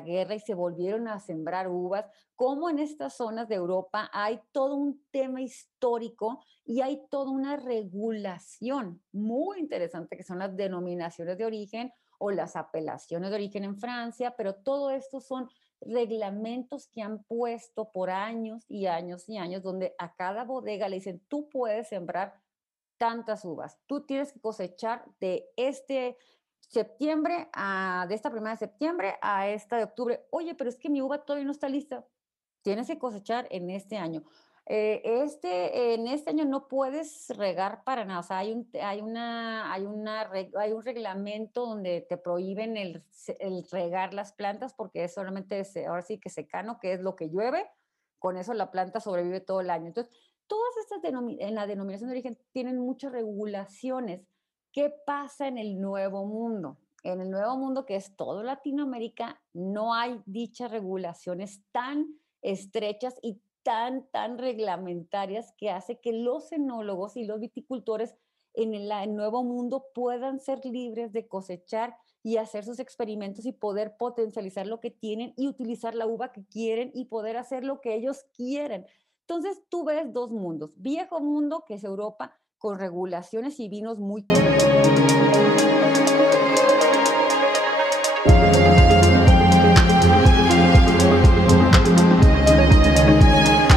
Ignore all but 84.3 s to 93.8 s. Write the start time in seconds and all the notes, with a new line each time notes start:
Already playing: G#3
84.34 C#2 D#3 C#4 G#4 C#5 D#5, closed hi-hat
84.46 C#4 C#5
84.58 D#3 D#5, closed hi-hat
84.71 D#4 C#5
84.84 D#3 D#4 A#4, closed hi-hat
84.96 C#4, closed hi-hat
85.08 D#3 D#5, closed hi-hat
85.20 D#4 C#5
85.32 D#3 G#4 D#5, closed hi-hat
85.45 C#4 C#5
85.57 D#3 D#4, closed hi-hat
85.71 D#4
85.82 D#3 C#5 D#5
85.94 C#4 C#5, closed hi-hat
86.07 D#3 D#5, closed hi-hat
86.19 D#4 C#5
86.31 C#2 D#3 D#4 C5, closed hi-hat
86.44 C#4
86.56 D#3 D#5, closed hi-hat
86.68 D#4 C#5, closed hi-hat
86.80 D#3 A#4 D#5, closed hi-hat
86.93 C#4 C#5, closed hi-hat
87.05 D#3 D#4, closed hi-hat
87.18 D#4
87.30 D#3 G#4 D#5, closed hi-hat
87.42 C#4 C#5
87.54 D#3 D#5, closed hi-hat
87.67 C#4 C#5
87.79 G#1 C#4 D#4 C#5
87.92 D#3, closed hi-hat
88.04 D#3 D#5, closed hi-hat
88.16 G#4 C#5
88.28 F2 F3 G#3 C4 F4 G4 F5, kick, closed hi-hat
88.42 G#3
88.53 F3 C5, closed hi-hat
88.66 C4 G#4
88.78 F3 C5, kick, closed hi-hat
88.90 G#3 G#4, closed hi-hat
89.02 F3 F4, closed hi-hat
89.15 C4
89.27 F3 C5 G5, kick, closed hi-hat
89.39 G#3 G#4
89.52 F3 C5, closed hi-hat
89.64 C4 G#4
89.76 F3 F4, kick, clap
89.89 G#3, closed hi-hat
90.01 F2 F3 C5, closed hi-hat
90.13 C4 G#4
90.25 F2 F3 C5 G#5, kick, closed hi-hat
90.37 G#3 G#4
90.49 F3 F4 F5, closed hi-hat
90.62 C4
90.74 F3 C5, kick, closed hi-hat
90.87 G#3 G#4, closed hi-hat
90.99 F3 C5 C#5, closed hi-hat
91.11 C4 G#4
91.23 F3 F4 C5, kick, closed hi-hat
91.36 G#3
91.48 F2 F3 C5, closed hi-hat
91.60 C4 G#4
91.73 F2 F3 C5, kick, clap
91.85 G#3 G#4, closed hi-hat
91.97 F3 F4, closed hi-hat
92.11 C4
92.21 C#2 D#3 C#4 G#4 D#5, kick, closed hi-hat
92.34 C#4 C#5
92.46 D#3 D#5, closed hi-hat
92.58 D#4 C#5
92.71 D#3 D#4, kick, closed hi-hat
92.84 C#4, closed hi-hat
92.96 D#3 D#5, closed hi-hat
93.08 D#4 C#5
93.20 D#3 D#5 G#5, kick, closed hi-hat
93.33 C#4 C#5
93.45 D#3 D#4, closed hi-hat
93.58 D#4
93.70 D#3 D#5 G5, kick, clap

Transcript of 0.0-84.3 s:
guerra y se volvieron a sembrar uvas, como en estas zonas de Europa hay todo un tema histórico y hay toda una regulación muy interesante que son las denominaciones de origen o las apelaciones de origen en Francia, pero todo esto son reglamentos que han puesto por años y años y años donde a cada bodega le dicen, tú puedes sembrar tantas uvas. Tú tienes que cosechar de este septiembre a, de esta primera de septiembre a esta de octubre. Oye, pero es que mi uva todavía no está lista. tienes que cosechar en este año. Eh, este, en este año no puedes regar para nada, o sea, hay un, hay una, hay una, hay un reglamento donde te prohíben el, regar las plantas porque es solamente, ahora sí que secano, que es lo que llueve, con eso la planta sobrevive todo el año. Entonces, todas estas en la denominación de origen tienen muchas regulaciones. ¿Qué pasa en el nuevo mundo? En el nuevo mundo, que es todo Latinoamérica, no hay dichas regulaciones tan estrechas y tan, reglamentarias que hace que los enólogos y los viticultores en el, nuevo mundo puedan ser libres de cosechar y hacer sus experimentos y poder potencializar lo que tienen y utilizar la uva que quieren y poder hacer lo que ellos quieren. Entonces tú ves dos mundos, viejo mundo que es Europa con regulaciones y vinos muy